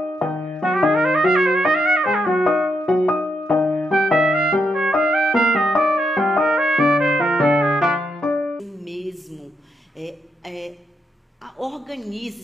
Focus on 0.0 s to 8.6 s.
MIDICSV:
0, 0, Header, 1, 3, 480
1, 0, Start_track
1, 0, Tempo, 410678
1, 248, Time_signature, 4, 2, 24, 8
1, 10047, End_track
2, 0, Start_track
2, 0, Title_t, "Muted trumpet"
2, 0, Program_c, 0, 59
2, 742, Note_on_c, 0, 66, 75
2, 865, Note_on_c, 0, 67, 81
2, 883, Note_off_c, 0, 66, 0
2, 980, Note_on_c, 0, 68, 87
2, 997, Note_off_c, 0, 67, 0
2, 1111, Note_on_c, 0, 70, 77
2, 1129, Note_off_c, 0, 68, 0
2, 1225, Note_on_c, 0, 72, 88
2, 1242, Note_off_c, 0, 70, 0
2, 1345, Note_on_c, 0, 75, 83
2, 1363, Note_off_c, 0, 72, 0
2, 1463, Note_on_c, 0, 77, 116
2, 1480, Note_off_c, 0, 75, 0
2, 1586, Note_on_c, 0, 73, 90
2, 1604, Note_off_c, 0, 77, 0
2, 1705, Note_on_c, 0, 72, 89
2, 1722, Note_off_c, 0, 73, 0
2, 1812, Note_on_c, 0, 73, 86
2, 1830, Note_off_c, 0, 72, 0
2, 1929, Note_on_c, 0, 75, 104
2, 1946, Note_off_c, 0, 73, 0
2, 2045, Note_on_c, 0, 77, 94
2, 2063, Note_off_c, 0, 75, 0
2, 2172, Note_on_c, 0, 78, 109
2, 2189, Note_off_c, 0, 77, 0
2, 2296, Note_on_c, 0, 75, 83
2, 2314, Note_off_c, 0, 78, 0
2, 2389, Note_on_c, 0, 72, 103
2, 2406, Note_off_c, 0, 75, 0
2, 2512, Note_on_c, 0, 68, 75
2, 2530, Note_off_c, 0, 72, 0
2, 2634, Note_on_c, 0, 66, 70
2, 2651, Note_off_c, 0, 68, 0
2, 3121, Note_off_c, 0, 66, 0
2, 4584, Note_on_c, 0, 79, 95
2, 4795, Note_off_c, 0, 79, 0
2, 4802, Note_on_c, 0, 76, 101
2, 5070, Note_on_c, 0, 77, 110
2, 5087, Note_off_c, 0, 76, 0
2, 5299, Note_off_c, 0, 77, 0
2, 5319, Note_on_c, 0, 70, 62
2, 5506, Note_off_c, 0, 70, 0
2, 5543, Note_on_c, 0, 73, 83
2, 5769, Note_on_c, 0, 77, 96
2, 5786, Note_off_c, 0, 73, 0
2, 6007, Note_on_c, 0, 79, 103
2, 6024, Note_off_c, 0, 77, 0
2, 6244, Note_off_c, 0, 79, 0
2, 6251, Note_on_c, 0, 77, 104
2, 6500, Note_on_c, 0, 75, 88
2, 6517, Note_off_c, 0, 77, 0
2, 6721, Note_off_c, 0, 75, 0
2, 6728, Note_on_c, 0, 74, 93
2, 6990, Note_on_c, 0, 73, 83
2, 7008, Note_off_c, 0, 74, 0
2, 7227, Note_on_c, 0, 65, 76
2, 7245, Note_off_c, 0, 73, 0
2, 7466, Note_on_c, 0, 70, 83
2, 7483, Note_off_c, 0, 65, 0
2, 7694, Note_on_c, 0, 73, 97
2, 7712, Note_off_c, 0, 70, 0
2, 7942, Note_on_c, 0, 74, 108
2, 7960, Note_off_c, 0, 73, 0
2, 8175, Note_off_c, 0, 74, 0
2, 8182, Note_on_c, 0, 72, 95
2, 8425, Note_on_c, 0, 70, 82
2, 8442, Note_off_c, 0, 72, 0
2, 8680, Note_on_c, 0, 69, 85
2, 8697, Note_off_c, 0, 70, 0
2, 8904, Note_on_c, 0, 68, 85
2, 8922, Note_off_c, 0, 69, 0
2, 9126, Note_off_c, 0, 68, 0
2, 9133, Note_on_c, 0, 62, 93
2, 9275, Note_off_c, 0, 62, 0
2, 10047, End_track
3, 0, Start_track
3, 0, Title_t, "Upright piano"
3, 0, Program_c, 1, 0
3, 0, Note_on_c, 1, 63, 64
3, 0, Note_on_c, 1, 75, 70
3, 0, Note_on_c, 1, 87, 69
3, 161, Note_off_c, 1, 63, 0
3, 163, Note_off_c, 1, 87, 0
3, 165, Note_off_c, 1, 75, 0
3, 249, Note_on_c, 1, 75, 78
3, 251, Note_on_c, 1, 51, 78
3, 255, Note_on_c, 1, 63, 78
3, 642, Note_off_c, 1, 75, 0
3, 643, Note_off_c, 1, 51, 0
3, 645, Note_off_c, 1, 63, 0
3, 727, Note_on_c, 1, 54, 71
3, 731, Note_on_c, 1, 66, 71
3, 734, Note_on_c, 1, 78, 73
3, 924, Note_off_c, 1, 54, 0
3, 926, Note_off_c, 1, 66, 0
3, 928, Note_off_c, 1, 78, 0
3, 964, Note_on_c, 1, 51, 83
3, 966, Note_on_c, 1, 63, 88
3, 971, Note_on_c, 1, 75, 87
3, 1359, Note_off_c, 1, 51, 0
3, 1360, Note_off_c, 1, 63, 0
3, 1363, Note_off_c, 1, 75, 0
3, 1445, Note_on_c, 1, 54, 79
3, 1450, Note_on_c, 1, 66, 76
3, 1452, Note_on_c, 1, 78, 81
3, 1839, Note_off_c, 1, 54, 0
3, 1843, Note_off_c, 1, 66, 0
3, 1844, Note_off_c, 1, 78, 0
3, 1930, Note_on_c, 1, 63, 73
3, 1930, Note_on_c, 1, 75, 75
3, 1932, Note_on_c, 1, 87, 70
3, 2323, Note_off_c, 1, 63, 0
3, 2323, Note_off_c, 1, 75, 0
3, 2324, Note_off_c, 1, 87, 0
3, 2403, Note_on_c, 1, 56, 74
3, 2410, Note_on_c, 1, 68, 70
3, 2410, Note_on_c, 1, 80, 76
3, 2602, Note_off_c, 1, 56, 0
3, 2606, Note_off_c, 1, 68, 0
3, 2606, Note_off_c, 1, 80, 0
3, 2644, Note_on_c, 1, 54, 73
3, 2648, Note_on_c, 1, 66, 78
3, 2650, Note_on_c, 1, 78, 72
3, 2842, Note_off_c, 1, 54, 0
3, 2844, Note_off_c, 1, 66, 0
3, 2846, Note_off_c, 1, 78, 0
3, 2879, Note_on_c, 1, 75, 77
3, 2880, Note_on_c, 1, 63, 78
3, 2882, Note_on_c, 1, 87, 76
3, 3276, Note_off_c, 1, 63, 0
3, 3276, Note_off_c, 1, 75, 0
3, 3278, Note_off_c, 1, 87, 0
3, 3367, Note_on_c, 1, 54, 80
3, 3367, Note_on_c, 1, 66, 76
3, 3373, Note_on_c, 1, 78, 83
3, 3564, Note_off_c, 1, 54, 0
3, 3564, Note_off_c, 1, 66, 0
3, 3568, Note_off_c, 1, 78, 0
3, 3603, Note_on_c, 1, 75, 72
3, 3605, Note_on_c, 1, 63, 66
3, 3608, Note_on_c, 1, 87, 73
3, 3999, Note_off_c, 1, 75, 0
3, 4000, Note_off_c, 1, 63, 0
3, 4001, Note_off_c, 1, 87, 0
3, 4084, Note_on_c, 1, 51, 87
3, 4090, Note_on_c, 1, 63, 86
3, 4096, Note_on_c, 1, 75, 79
3, 4479, Note_off_c, 1, 51, 0
3, 4482, Note_off_c, 1, 63, 0
3, 4487, Note_off_c, 1, 75, 0
3, 4564, Note_on_c, 1, 55, 72
3, 4571, Note_on_c, 1, 67, 73
3, 4575, Note_on_c, 1, 79, 77
3, 4763, Note_off_c, 1, 55, 0
3, 4766, Note_off_c, 1, 67, 0
3, 4769, Note_off_c, 1, 79, 0
3, 4804, Note_on_c, 1, 51, 93
3, 4808, Note_on_c, 1, 75, 93
3, 4811, Note_on_c, 1, 63, 88
3, 5199, Note_off_c, 1, 51, 0
3, 5202, Note_off_c, 1, 75, 0
3, 5203, Note_off_c, 1, 63, 0
3, 5285, Note_on_c, 1, 55, 83
3, 5288, Note_on_c, 1, 67, 85
3, 5296, Note_on_c, 1, 79, 80
3, 5680, Note_off_c, 1, 55, 0
3, 5682, Note_off_c, 1, 67, 0
3, 5686, Note_off_c, 1, 79, 0
3, 5769, Note_on_c, 1, 63, 74
3, 5772, Note_on_c, 1, 75, 77
3, 5777, Note_on_c, 1, 87, 78
3, 6162, Note_off_c, 1, 63, 0
3, 6164, Note_off_c, 1, 75, 0
3, 6167, Note_off_c, 1, 87, 0
3, 6240, Note_on_c, 1, 58, 75
3, 6244, Note_on_c, 1, 70, 70
3, 6245, Note_on_c, 1, 82, 77
3, 6440, Note_off_c, 1, 58, 0
3, 6443, Note_off_c, 1, 70, 0
3, 6443, Note_off_c, 1, 82, 0
3, 6481, Note_on_c, 1, 55, 71
3, 6484, Note_on_c, 1, 67, 74
3, 6488, Note_on_c, 1, 79, 73
3, 6681, Note_off_c, 1, 55, 0
3, 6682, Note_off_c, 1, 67, 0
3, 6685, Note_off_c, 1, 79, 0
3, 6718, Note_on_c, 1, 63, 75
3, 6723, Note_on_c, 1, 75, 78
3, 6724, Note_on_c, 1, 87, 82
3, 7116, Note_off_c, 1, 63, 0
3, 7119, Note_off_c, 1, 75, 0
3, 7119, Note_off_c, 1, 87, 0
3, 7205, Note_on_c, 1, 67, 79
3, 7206, Note_on_c, 1, 55, 86
3, 7211, Note_on_c, 1, 79, 79
3, 7403, Note_off_c, 1, 67, 0
3, 7404, Note_off_c, 1, 55, 0
3, 7407, Note_off_c, 1, 79, 0
3, 7438, Note_on_c, 1, 63, 70
3, 7441, Note_on_c, 1, 75, 71
3, 7450, Note_on_c, 1, 87, 68
3, 7835, Note_off_c, 1, 63, 0
3, 7837, Note_off_c, 1, 75, 0
3, 7843, Note_off_c, 1, 87, 0
3, 7927, Note_on_c, 1, 50, 79
3, 7932, Note_on_c, 1, 62, 88
3, 7933, Note_on_c, 1, 74, 76
3, 8321, Note_off_c, 1, 50, 0
3, 8324, Note_off_c, 1, 62, 0
3, 8325, Note_off_c, 1, 74, 0
3, 8409, Note_on_c, 1, 53, 77
3, 8412, Note_on_c, 1, 65, 71
3, 8417, Note_on_c, 1, 77, 70
3, 8605, Note_off_c, 1, 53, 0
3, 8607, Note_off_c, 1, 65, 0
3, 8610, Note_off_c, 1, 77, 0
3, 8646, Note_on_c, 1, 50, 92
3, 8646, Note_on_c, 1, 62, 87
3, 8649, Note_on_c, 1, 74, 92
3, 9040, Note_off_c, 1, 50, 0
3, 9040, Note_off_c, 1, 62, 0
3, 9042, Note_off_c, 1, 74, 0
3, 9128, Note_on_c, 1, 53, 85
3, 9135, Note_on_c, 1, 65, 79
3, 9137, Note_on_c, 1, 77, 83
3, 9521, Note_off_c, 1, 53, 0
3, 9525, Note_off_c, 1, 65, 0
3, 9527, Note_off_c, 1, 77, 0
3, 9611, Note_on_c, 1, 62, 73
3, 9617, Note_on_c, 1, 74, 70
3, 9620, Note_on_c, 1, 86, 74
3, 10002, Note_off_c, 1, 62, 0
3, 10006, Note_off_c, 1, 74, 0
3, 10008, Note_off_c, 1, 86, 0
3, 10047, End_track
0, 0, End_of_file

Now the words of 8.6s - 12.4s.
mesmo. É, é, organize,